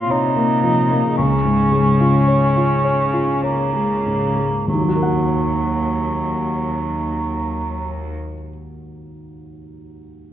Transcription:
Already playing: grand piano A#2 F3 A#3 F4 C#5, cor anglais F4
0.10 cello section C3, cor anglais D#4, grand piano C#5
0.36 grand piano A#3
0.63 grand piano F3
0.91 grand piano A#3
1.16 grand piano C#2, cello section C#3, cor anglais C#4
1.45 grand piano G#2
1.72 grand piano G#3
2.00 grand piano F4
2.28 grand piano C#5
2.57 grand piano F4
2.84 grand piano C#5
3.13 grand piano F4
3.43 cor anglais A#3, grand piano C#5
3.73 grand piano G#3
4.06 grand piano G#2
4.36 grand piano G#3
4.68 grand piano D#2, cello section D#2, cor anglais F#3
4.74 grand piano D#3
4.81 grand piano F#3
4.88 grand piano F#4
4.96 grand piano A#4
5.03 grand piano F#5

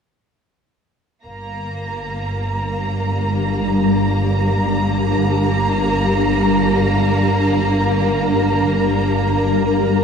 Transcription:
1.25 double bass section G1, ambient pad G3, violin section A#3 A#5
1.76 ambient pad G4
2.24 ambient pad D4
3.90 ambient pad A#4
8.25 ambient pad G4

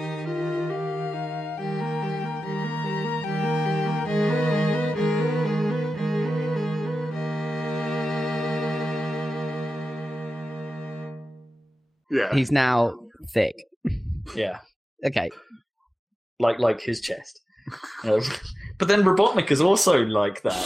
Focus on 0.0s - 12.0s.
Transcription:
Already playing: cello D#3, viola D#4, violin G4 D#6
0.26 viola F4, violin D#5
0.70 viola G4, violin F5
1.13 viola D#4
1.58 cello D#3, viola G3, violin G4 G5
1.80 viola A#3, violin A#4
2.02 viola G3, violin G4
2.23 viola A#3, violin A#4
2.43 cello D#3, viola G3, violin G4 A#5
2.64 viola A#3, violin A#4
2.84 viola G3, violin G4
3.04 viola A#3, violin A#4
3.23 cello D#3, viola G3, violin G4 G5
3.43 viola A#3, violin A#4
3.65 viola G3, violin G4
3.85 viola A#3, violin A#4
4.07 cello D#3, viola G#3, violin G#4 D#5
4.28 viola B3, violin B4
4.51 viola G#3, violin G#4
4.73 viola B3, violin B4
4.95 cello D#3, viola G#3, violin G#4 A#4
5.19 viola B3, violin B4
5.44 viola G#3, violin G#4
5.69 viola B3, violin B4
5.96 cello D#3, viola G#3, violin G#4
6.24 viola B3, violin B4
6.55 viola G#3, violin G#4
6.84 viola B3, violin B4
7.11 cello D#3, viola A#3, violin G4 D#5

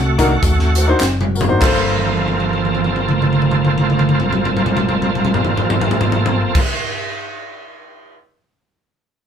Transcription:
Already playing: fingered electric bass C2, grand piano D3, tonewheel organ A3 F#4
0.18 grand piano A#3 D4 D#4 F#4 A#4, kick, closed hi-hat, tambourine
0.43 fingered electric bass D#2, kick, closed hi-hat, tambourine
0.59 snare
0.75 grand piano F#4 C5, closed hi-hat, tambourine
0.87 grand piano A#3 D4 D#4 F#4 C5
1.00 fingered electric bass F#1, snare, clap, tambourine
1.21 mid tom
1.35 grand piano F#4 A#4, tambourine
1.41 floor tom
1.48 grand piano A#3 D4 D#4 F#4 C5
1.58 fingered electric bass G1, grand piano G2 A#3 F4, tonewheel organ F3 A#3 C4 A4, kick, clap, crash
1.63 grand piano A4 C5
1.98 high tom
2.08 high tom
2.17 high tom
2.28 high tom
2.40 high tom
2.53 high tom
2.65 high tom
2.75 high tom
2.84 high tom
2.96 high tom
3.08 mid tom
3.22 mid tom
3.33 mid tom
3.42 mid tom
3.51 mid tom
3.65 mid tom
3.78 mid tom
3.90 mid tom
3.99 mid tom
4.09 mid tom
4.20 mid tom
4.33 mid tom
4.45 mid tom
4.57 mid tom
4.66 mid tom
4.77 mid tom
4.89 mid tom
5.02 mid tom
5.15 mid tom
5.25 mid tom
5.34 floor tom
5.45 floor tom
5.57 floor tom
5.70 floor tom
5.81 floor tom
5.91 floor tom
6.01 floor tom
6.12 floor tom
6.26 floor tom
6.55 kick, crash

